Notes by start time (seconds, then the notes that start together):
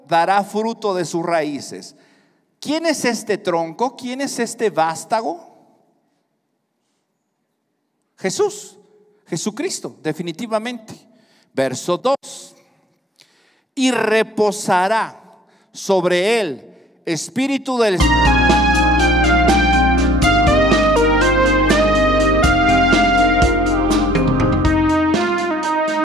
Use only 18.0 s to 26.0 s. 18.00 A#1 G#3 C4 D4 F4 A#5, kick, closed hi-hat, shaker
18.25 A#1 C4 G#5, kick, closed hi-hat, shaker
18.49 D4, snare, closed hi-hat
18.62 G#3 C4 D4 F4
18.73 D#4, closed hi-hat, shaker
18.97 F4 G5, closed hi-hat
19.11 G#3 C4 D4 F4
19.23 D#4 F5, snare, closed hi-hat
19.47 D4 G5, snare, closed hi-hat, shaker
19.73 G#3 C4 D4 F4, closed hi-hat
19.97 D4, snare, closed hi-hat
20.21 G#1 A#3 C4 D#4 G4 F5, kick, closed hi-hat, shaker
20.47 G1 C4 D#5, kick, closed hi-hat, shaker
20.71 D4, snare, closed hi-hat
20.85 A#3 C4 D#4 G4
20.96 D#4 A#4, closed hi-hat, shaker
21.20 F4 C5, closed hi-hat
21.34 A#3 C4 D#4 G#4
21.45 D#4, closed hi-hat
21.68 D4 D#5, snare, closed hi-hat, shaker
21.94 A#3 C4 D#4 G4, closed hi-hat
22.18 D#4, closed hi-hat
22.43 F1 G#3 C4 D#4 G4 F5, kick, closed hi-hat, shaker
22.68 F1 C4, closed hi-hat
22.92 D4, snare, closed hi-hat
23.05 G#3 C4 D#4 A#4
23.17 D#4, closed hi-hat
23.41 F4, kick, closed hi-hat
23.55 G#3 C4 D#4 G4
23.66 D#4, closed hi-hat
23.90 D4, snare, shaker
24.15 G#3 C4 D#4 G4, high tom, shaker
24.28 mid tom
24.40 D#4, mid tom
24.52 floor tom
24.64 F1 D#4, kick, closed hi-hat
24.89 closed hi-hat
25.14 F4, snare, closed hi-hat
25.38 snare, closed hi-hat
25.50 D#4
25.63 D#4, closed hi-hat
25.88 snare, closed hi-hat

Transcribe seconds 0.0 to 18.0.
dará fruto de sus raíces. ¿Quién es este tronco? ¿Quién es este vástago? Jesús, Jesucristo, definitivamente. Verso 2. Y reposará sobre él Espíritu del